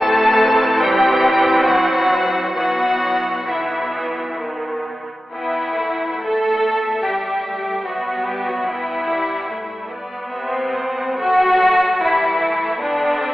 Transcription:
0.00 2.51 A1 medium
0.00 2.51 E3 medium
0.00 0.80 A3 loud
0.00 2.52 C4 medium
0.00 0.82 A4 loud
0.00 0.80 A5 loud
0.81 1.67 G3 medium
0.81 1.66 G4 loud
0.81 1.67 G5 loud
1.66 2.54 F#3 medium
1.66 2.55 F#4 medium
1.66 2.54 F#5 loud
2.55 5.09 B1 medium
2.55 3.46 E3 medium
2.55 3.46 F#3 medium
2.55 3.46 B3 medium
2.55 3.47 F#4 medium
2.55 3.46 F#5 medium
3.47 4.37 E3 medium
3.47 4.40 E3 medium
3.47 4.37 B3 medium
3.47 4.40 E4 medium
3.47 4.40 E5 medium
4.39 5.09 D#3 medium
4.39 5.08 B3 soft
5.30 7.81 E2 soft
5.30 6.18 E3 medium
5.30 5.73 B3 medium
5.30 6.19 E4 medium
5.30 5.73 G5 medium
5.75 7.04 A3 medium
5.75 6.21 F#5 medium
6.22 7.04 A3 medium
6.22 7.04 A4 loud
6.22 7.83 E5 medium
7.03 7.43 G3 soft
7.03 7.86 G3 medium
7.03 7.85 G4 medium
7.43 7.85 A3 soft
7.84 10.25 G2 soft
7.84 8.27 F#3 medium
7.84 8.67 B3 medium
7.84 8.28 F#4 medium
7.84 8.67 E5 soft
8.27 8.48 G3 medium
8.27 8.48 G4 medium
8.46 8.69 F#3 medium
8.46 8.68 F#4 medium
8.68 9.89 E3 soft
8.68 9.09 B3 medium
8.68 9.88 E4 medium
8.68 9.10 G5 medium
9.10 9.50 G3 medium
9.10 9.50 F#5 soft
9.49 9.89 A3 soft
9.49 9.89 E5 soft
9.89 11.18 B3 medium
9.89 10.29 D5 medium
10.29 12.76 C2 soft
10.29 11.14 C3 medium
10.29 11.14 C4 medium
10.29 10.72 E5 medium
10.73 11.18 F#5 soft
11.18 12.02 F#3 medium
11.18 12.02 A3 medium
11.18 12.02 F#4 loud
11.18 11.60 G5 medium
11.61 12.01 A5 medium
12.01 12.81 E3 medium
12.01 12.41 G3 medium
12.01 12.81 E4 medium
12.01 12.79 A5 medium
12.41 12.79 A3 medium
12.80 13.33 E2 soft
12.80 13.33 D3 medium
12.80 13.20 B3 medium
12.80 13.33 D4 medium
12.80 13.33 G5 medium
13.19 13.33 C4 medium

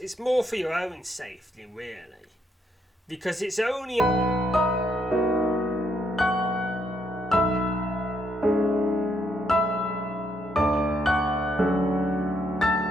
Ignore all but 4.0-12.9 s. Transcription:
4.00 5.06 B1 medium
4.00 4.49 B4 medium
4.00 4.49 F#5 medium
4.00 4.53 B5 medium
4.54 6.16 D#5 medium
4.54 6.17 A#5 medium
4.54 6.20 D#6 medium
5.11 7.27 A#3 soft
5.11 7.28 D#4 soft
5.11 7.28 F#4 medium
6.19 7.27 F#5 medium
6.19 7.27 C#6 medium
6.19 7.30 F#6 medium
7.31 8.38 B1 medium
7.31 9.46 E5 medium
7.31 9.47 B5 medium
7.31 9.48 E6 medium
8.43 10.53 G#3 soft
8.43 10.53 C#4 soft
8.43 10.53 D#4 soft
8.43 10.53 G#4 soft
9.50 10.52 E5 medium
9.50 10.52 B5 medium
9.50 10.56 E6 medium
10.56 11.55 D2 medium
10.56 11.04 D5 medium
10.56 11.04 A5 medium
10.56 11.07 D6 medium
11.06 12.57 F#5 medium
11.06 12.57 C#6 medium
11.06 12.61 F#6 medium
11.59 12.91 F#3 soft
11.59 12.91 C#4 soft
11.59 12.91 F#4 soft
11.59 12.91 A4 medium
12.61 12.91 A5 medium
12.61 12.91 E6 medium
12.61 12.91 A6 medium

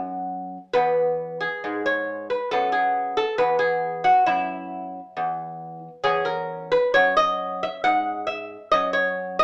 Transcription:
0.00 0.57 F#2 medium
0.00 0.70 B3 soft
0.00 0.47 D#4 medium
0.73 1.46 E2 medium
0.73 2.49 B3 soft
0.73 1.38 B4 medium
1.41 1.84 G#4 medium
1.64 2.35 G#2 medium
1.86 2.29 C#5 medium
2.30 2.51 B4 medium
2.51 3.23 F#2 medium
2.51 3.37 B3 soft
2.51 2.72 A4 medium
2.72 3.16 G#4 medium
3.17 3.38 A4 medium
3.38 4.10 E2 medium
3.38 6.01 B3 medium
3.38 3.58 B4 loud
3.59 4.04 G#4 medium
4.04 4.26 F#4 medium
4.26 4.99 F#2 medium
4.26 5.78 E4 medium
5.17 5.87 E2 medium
6.04 6.76 E2 medium
6.04 8.68 C#4 medium
6.04 6.27 G#4 medium
6.25 6.69 A#4 medium
6.72 6.94 B4 loud
6.94 7.67 F#2 medium
6.94 7.16 C#5 loud
7.17 7.60 D#5 loud
7.63 7.83 E5 loud
7.84 8.56 G#2 medium
7.84 8.26 F#5 loud
8.27 8.71 E5 medium
8.72 9.43 F#2 medium
8.72 9.43 C#4 soft
8.72 8.93 D#5 loud
8.93 9.37 C#5 medium
9.39 9.43 D#5 loud

